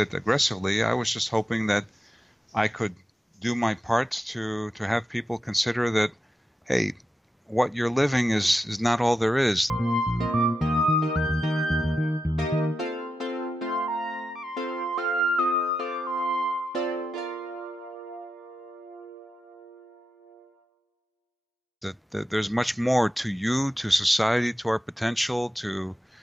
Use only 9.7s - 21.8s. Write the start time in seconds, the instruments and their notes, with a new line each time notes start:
Already playing: synth keys A#3 C4 F4 A#4 C5
9.79 fretless electric bass A#2, soft synth lead C6
10.06 fretless electric bass A#1
10.20 synth keys A#3 C4 F4 A#4 D#5
10.34 fretless electric bass A#2, soft synth lead D6
10.61 fretless electric bass D#2, synth keys A#3 D#4 G4 A#4 D#5, soft synth lead D#6
10.88 fretless electric bass D#3
11.02 synth keys A#3 D#4 G4 A#4 D#5
11.16 fretless electric bass D#2, soft synth lead G6
11.29 fretless electric bass D#2
11.43 fretless electric bass D#3, synth keys A#3 D#4 G4 A#4 D#5
11.70 fretless electric bass D#2
11.84 fretless electric bass D#2
11.97 fretless electric bass D#3
12.25 fretless electric bass D#2
12.38 synth keys A#3 D#4 G4 A#4 D#5
12.52 fretless electric bass D#3
12.79 synth keys C4 F4 A4 C5 F5
13.20 synth keys C4 F4 A4 C5 F5
13.61 synth keys A3 C4 F4 C5 F5, soft synth lead C6
13.88 soft synth lead A#5
14.36 soft synth lead D6
14.43 soft synth lead C6
14.56 synth keys C4 F4 A4 C5 F5
14.97 synth keys C4 F4 A4 C5 F5, soft synth lead F6
15.38 synth keys C4 F4 A4 C5 D#5, soft synth lead D#6
15.79 synth keys C4 F4 A4 C5 F5, soft synth lead D6
16.07 soft synth lead C6
16.75 synth keys C4 F4 A4 C5 D5
17.14 synth keys F4 A#4 D5
17.18 synth keys F5